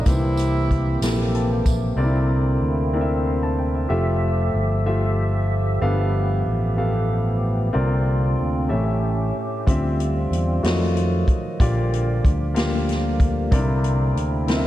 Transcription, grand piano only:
0.06 0.99 C3 soft
0.06 0.73 A#3 medium
0.06 0.13 D#4 soft
0.06 0.73 G4 medium
0.06 0.73 C5 medium
0.14 0.76 E4 medium
1.02 1.69 A#3 medium
1.02 1.69 E4 medium
1.02 1.69 G4 medium
1.02 1.69 A4 medium
1.35 1.50 A5 medium
1.51 1.66 G5 medium
1.67 1.97 E5 soft
1.97 2.90 C3 medium
1.97 2.64 C4 medium
1.97 2.05 D4 medium
1.97 2.64 A#4 medium
1.97 2.64 D5 medium
2.04 2.67 E4 medium
2.93 3.60 C4 medium
2.93 3.60 E4 medium
2.93 3.60 A#4 medium
2.93 3.01 D5 medium
3.01 3.30 E5 medium
3.26 3.42 C6 medium
3.43 3.58 A5 medium
3.59 3.74 G5 medium
3.75 3.88 E5 medium
3.90 4.56 A3 medium
3.90 4.56 F4 medium
3.90 4.56 G4 medium
3.90 4.56 E5 medium
4.86 5.52 A3 medium
4.86 5.52 F4 medium
4.86 5.52 G4 medium
4.86 5.53 E5 medium
5.81 6.74 G2 medium
5.81 6.48 B3 medium
5.81 6.48 G4 medium
5.81 6.48 A4 medium
5.81 6.48 F5 medium
6.76 7.43 B3 medium
6.76 7.44 G4 medium
6.76 7.44 A4 medium
6.76 7.44 F5 medium
7.73 8.66 C3 medium
7.73 8.40 C4 medium
7.73 8.40 F4 medium
7.73 8.40 A#4 medium
7.73 8.40 D5 medium
8.68 9.62 A2 medium
8.68 9.36 C#4 medium
8.68 9.36 G4 medium
8.68 9.36 A4 medium
8.68 9.36 E5 medium
9.67 10.59 D3 medium
9.67 10.33 C4 medium
9.67 10.33 F4 medium
9.67 10.33 G4 medium
9.67 10.33 E5 medium
10.63 10.69 F#3 medium
10.63 11.29 F4 medium
10.63 11.29 F#4 medium
10.63 11.30 D#5 medium
10.70 11.33 A3 medium
11.60 12.52 A#2 medium
11.60 12.26 A#3 medium
11.60 12.26 F4 medium
11.60 12.26 G4 medium
11.60 12.26 D5 medium
12.54 13.21 A#3 medium
12.54 13.21 F4 medium
12.54 13.22 G4 medium
12.54 13.22 F5 medium
13.51 14.44 C3 medium
13.51 14.18 C4 medium
13.51 13.58 D4 medium
13.51 14.18 A#4 medium
13.51 14.19 D5 medium
13.58 14.21 E4 medium
14.48 14.67 C4 medium
14.48 14.67 E4 medium
14.48 14.67 A#4 medium
14.48 14.55 D#5 medium
14.56 14.67 E5 medium

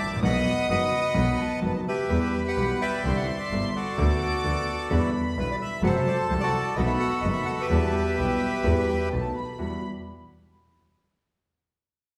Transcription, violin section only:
0.00 0.19 D6 medium
0.23 1.16 D#6 medium
1.15 1.37 B5 medium
1.40 1.87 A5 medium
2.10 3.00 B5 medium
3.04 3.93 C6 medium
3.98 4.86 D6 loud
4.90 5.79 B5 medium
5.82 6.72 A5 medium
6.76 7.70 B5 medium
7.70 8.14 A5 medium
8.16 8.61 G5 medium
8.65 8.89 B5 medium
8.88 9.12 G5 medium
9.12 9.36 A5 medium
9.36 9.58 B5 medium
9.61 9.82 B5 medium

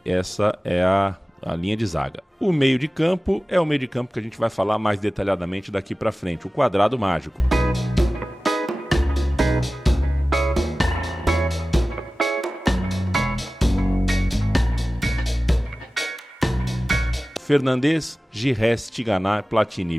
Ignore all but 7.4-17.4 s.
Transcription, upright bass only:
7.52 7.95 B1 medium
8.92 9.36 C#2 loud
9.39 9.61 B1 medium
9.86 10.53 C#2 medium
10.56 10.78 D#2 medium
10.80 11.24 E2 medium
11.27 11.71 E2 loud
12.68 13.12 F#2 medium
13.15 13.37 E1 medium
13.62 14.28 F#1 loud
14.33 14.54 G#1 medium
14.55 14.99 A#1 medium
15.03 15.46 A#1 medium
16.43 16.87 B1 medium
16.91 17.12 A#1 medium

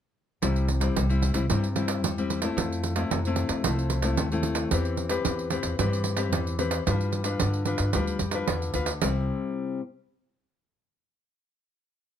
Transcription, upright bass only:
0.43 0.88 C2 medium
0.97 1.30 C2 medium
1.35 1.47 C2 medium
1.50 2.04 G2 loud
2.04 2.49 E2 medium
2.57 3.03 F2 medium
3.11 3.45 F2 medium
3.49 3.61 F2 medium
3.64 4.18 C2 medium
4.18 4.64 D#2 medium
4.72 5.18 E2 medium
5.25 5.60 E2 medium
5.64 5.76 E2 medium
5.79 6.33 G2 loud
6.33 6.79 E2 medium
6.87 7.33 G2 medium
7.41 7.76 G2 medium
7.79 7.92 G2 medium
7.95 8.20 D2 loud
8.21 8.46 F2 medium
8.49 8.73 E2 medium
8.74 8.99 D2 medium
9.03 9.28 C2 medium

